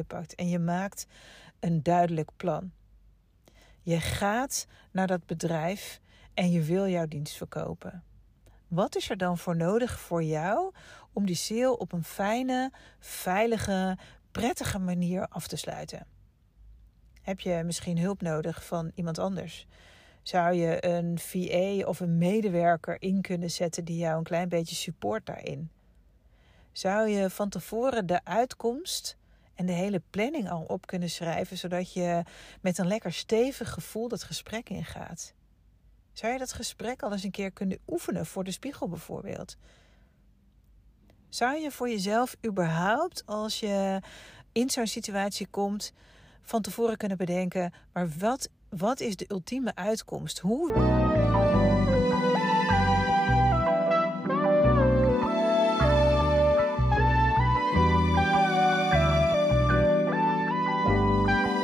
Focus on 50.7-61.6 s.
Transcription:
Already playing: analog synth lead A4
50.74 fingered electric bass B1, tine electric piano F#3 A3 B3 D#4 F#4, clean electric guitar D#4 A4 B4, violin section A4 A5
50.79 analog synth lead D#5
50.85 violin section B3 B4
50.94 violin section C4 C5
51.04 violin section D#4 D#5
51.13 fingered electric bass A1, violin section E4 E5, muted clean electric guitar stroke
51.18 analog synth lead D5
51.22 violin section F#4 F#5
51.33 clean electric guitar D#4 A4 B4, violin section G4 G5
51.43 violin section A4 A5
51.51 fingered electric bass G1, tine electric piano E3 G3 B3, clean electric guitar D4 G4, violin section B4 B5
51.55 tine electric piano F#3 D4, clean electric guitar B4
51.87 analog synth lead C5
51.92 analog synth lead B4, muted clean electric guitar stroke
52.11 clean electric guitar D4 G4 B4, muted fingered electric bass stroke
52.35 analog synth lead A5
52.50 muted clean electric guitar stroke
52.69 fingered electric bass F#1, clean electric guitar D4 G4 B4, analog synth lead G5
52.89 muted clean electric guitar stroke
53.08 muted clean electric guitar stroke, muted fingered electric bass stroke
53.28 fingered electric bass B1, muted clean electric guitar stroke
53.52 analog synth lead E5
53.66 clean electric guitar D4 G4 B4
53.86 clean electric guitar D4 G4 B4
53.90 analog synth lead E5
54.24 tine electric piano E3 G3 B3 D4 F#4, muted clean electric guitar stroke
54.29 analog synth lead D5
54.44 clean electric guitar D4 G4 B4
54.62 fingered electric bass B1, tine electric piano F#3 A3 B3, clean electric guitar D4 A4 B4, violin section A4 A5
54.66 tine electric piano D4 F#4
54.82 analog synth lead C5
55.02 muted clean electric guitar stroke
55.08 analog synth lead B4
55.22 clean electric guitar D4 A4 B4, muted fingered electric bass stroke
55.26 analog synth lead E5
55.61 muted clean electric guitar stroke
55.80 fingered electric bass C2, clean electric guitar D4 A4 B4
55.84 analog synth lead D5
55.99 muted clean electric guitar stroke
56.19 fingered electric bass D2, muted clean electric guitar stroke
56.38 muted clean electric guitar stroke
56.57 clean electric guitar D4 A4 B4, muted fingered electric bass stroke
56.77 fingered electric bass B1, muted clean electric guitar stroke
56.91 analog synth lead G#5
56.97 fingered electric bass B1, clean electric guitar D4 A4 B4, analog synth lead A5
57.07 violin section D4 D5
57.17 violin section E4 E5
57.27 violin section F#4 F#5
57.36 fingered electric bass B1, violin section G4 G5, analog synth lead B5, muted clean electric guitar stroke
57.47 violin section A4 A5
57.55 clean electric guitar D4 A4 B4, violin section B4 B5
57.66 violin section C5 C6
57.72 fingered electric bass E2, tine electric piano E3 G3 B3, clean electric guitar D4 G4 B4, violin section D5 D6
57.77 tine electric piano D4 F#4
58.14 analog synth lead G5, muted clean electric guitar stroke
58.33 clean electric guitar D4 G4 B4, analog synth lead F#5, muted fingered electric bass stroke
58.73 muted clean electric guitar stroke
58.91 fingered electric bass D2, clean electric guitar D4 G4 B4, analog synth lead E5
59.11 muted clean electric guitar stroke
59.31 analog synth lead D5, muted clean electric guitar stroke, muted fingered electric bass stroke
59.50 fingered electric bass B1, muted clean electric guitar stroke
59.69 tine electric piano E3 G3 B3 D4 F#4, clean electric guitar D4 G4 B4
59.89 muted clean electric guitar stroke
60.07 clean electric guitar D4 G4 B4
60.12 analog synth lead A5
60.47 analog synth lead B5, muted clean electric guitar stroke
60.66 clean electric guitar D4 G4 B4
60.84 fingered electric bass G1, tine electric piano G3 A3 B3, clean electric guitar D4 F#4 B4, violin section B4 B5
60.88 tine electric piano D4 G4
61.25 analog synth lead G5, muted clean electric guitar stroke
61.44 clean electric guitar D4 F#4 B4, muted fingered electric bass stroke

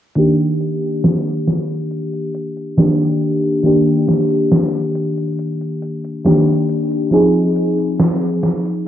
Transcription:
0.16 fm electric piano D#3 A#3 D4 G4, closed hi-hat
0.39 closed hi-hat
0.61 closed hi-hat
0.83 closed hi-hat
1.04 snare, closed hi-hat
1.26 closed hi-hat
1.47 snare, closed hi-hat
1.70 closed hi-hat
1.91 closed hi-hat
2.13 closed hi-hat
2.34 closed hi-hat
2.57 closed hi-hat
2.77 fm electric piano D#3 A#3 D4 G4, snare, closed hi-hat
3.00 closed hi-hat
3.21 closed hi-hat
3.44 closed hi-hat
3.63 fm electric piano D#3 A#3 D4 G4, closed hi-hat
3.87 closed hi-hat
4.08 snare, closed hi-hat
4.30 closed hi-hat
4.52 snare, closed hi-hat
4.74 closed hi-hat
4.95 closed hi-hat
5.18 closed hi-hat
5.39 closed hi-hat
5.61 closed hi-hat
5.82 closed hi-hat
6.04 closed hi-hat
6.25 fm electric piano D#3 A#3 D4 G4, snare, closed hi-hat
6.48 closed hi-hat
6.69 closed hi-hat
6.91 closed hi-hat
7.11 fm electric piano F3 C4 D#4 G#4, closed hi-hat
7.35 closed hi-hat
7.56 closed hi-hat
7.78 closed hi-hat
8.00 snare, closed hi-hat
8.22 closed hi-hat
8.43 snare, closed hi-hat
8.65 closed hi-hat

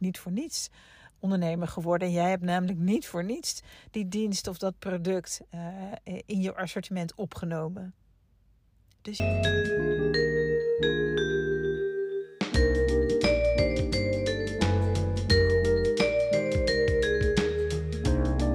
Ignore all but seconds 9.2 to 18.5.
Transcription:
Already playing: upright bass F#1, tine electric piano E3 A3 B3 G#4, vibraphone E5
9.30 shaker
9.43 vibraphone G#4, closed hi-hat, low conga, shaker
9.64 muted upright bass stroke, closed hi-hat, high conga, shaker
9.76 tine electric piano C2 D#3 A#3 D4 F4
9.96 tine electric piano C2 D#3 A#3 D4 G4
10.14 vibraphone A#4
10.79 tine electric piano C2 D#3 A#3 D4 E4
10.83 vibraphone G#4
10.89 tine electric piano F4
11.17 vibraphone G4
12.41 snare
12.52 upright bass C2, tine electric piano A#3 D4 D#4 C5, kick, closed hi-hat, shaker
12.56 vibraphone A#4
12.75 closed hi-hat, shaker
12.87 tine electric piano A#3 D4 D#4 G4, closed hi-hat, shaker
13.09 muted upright bass stroke, closed hi-hat, shaker
13.21 upright bass A#1, vibraphone D5, snare, closed hi-hat, shaker
13.44 closed hi-hat, shaker
13.55 tine electric piano A#3 D4 D#4 G4, vibraphone C5, kick, closed hi-hat, low conga, shaker
13.76 muted upright bass stroke, kick, closed hi-hat, shaker
13.92 upright bass G1, vibraphone C5, closed hi-hat, shaker
14.13 closed hi-hat, shaker
14.26 vibraphone A4, closed hi-hat, shaker
14.47 closed hi-hat, high conga, shaker
14.59 upright bass F#1, tine electric piano A3 E4 B4 G#5, snare, closed hi-hat, shaker
14.82 shaker
14.95 closed hi-hat, low conga, shaker
15.16 closed hi-hat, high conga, shaker
15.27 upright bass F1, tine electric piano G#3 D#4 G4 A#4, vibraphone A#4, kick, closed hi-hat, shaker
15.50 closed hi-hat, shaker
15.62 tine electric piano G#3 D#4 G4 A#4, closed hi-hat, shaker
15.84 muted upright bass stroke, closed hi-hat, shaker
15.97 upright bass A#1, vibraphone D5, snare, closed hi-hat, shaker
16.19 closed hi-hat, shaker
16.31 tine electric piano G#3 D#4 G4 C5, vibraphone C5, closed hi-hat, low conga, shaker
16.52 kick, closed hi-hat, shaker
16.67 upright bass C2, vibraphone A#4, closed hi-hat, shaker
16.88 kick, closed hi-hat, shaker
17.02 vibraphone G#4, closed hi-hat, shaker
17.21 kick, closed hi-hat, high conga, shaker
17.37 upright bass D#2, snare, closed hi-hat, shaker
17.58 shaker
17.70 closed hi-hat, low conga, shaker
17.92 closed hi-hat, high conga, shaker
18.04 upright bass C2, tine electric piano A#3 D4 D#4 C5, kick, closed hi-hat, shaker
18.25 closed hi-hat, shaker
18.38 tine electric piano A#3 D4 D#4 D5, closed hi-hat, shaker

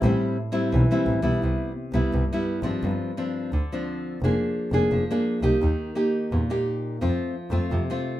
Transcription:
0.03 double bass A1, nylon-string guitar A2 G3 C4 E4
0.52 nylon-string guitar G3 C4 E4
0.72 double bass B1, nylon-string guitar E3
0.91 nylon-string guitar G3 C4 E4
1.07 double bass A1
1.22 double bass B1, nylon-string guitar G3 B3 E4
1.43 double bass C2, nylon-string guitar C3
1.93 double bass C2, nylon-string guitar G3 B3 E4
2.13 double bass C2, nylon-string guitar G2
2.33 nylon-string guitar G3 B3 E4
2.63 double bass G#1, nylon-string guitar F3 C4 D4
2.83 double bass G1, nylon-string guitar G2
3.17 nylon-string guitar F3 C4 D4
3.53 double bass D2, nylon-string guitar D3
3.72 nylon-string guitar F3 C4 D4
4.22 double bass F1, nylon-string guitar F3 A#3 D4 G#4
4.72 double bass F1, nylon-string guitar A#3 D4 G#4
4.92 double bass F1, nylon-string guitar F3
5.11 nylon-string guitar A#3 D4 G#4
5.42 double bass C2, nylon-string guitar A#3 D#4 G4
5.62 double bass D#2, nylon-string guitar D#3
5.95 nylon-string guitar A#3 D#4 G4
6.32 double bass E2, nylon-string guitar A#2
6.50 nylon-string guitar A#3 D#4 G4
7.01 double bass F2, nylon-string guitar F3 A3 C4 F4
7.51 double bass F2, nylon-string guitar A3 C4 F4
7.71 double bass F2, nylon-string guitar C3
7.90 nylon-string guitar A3 C4 F4

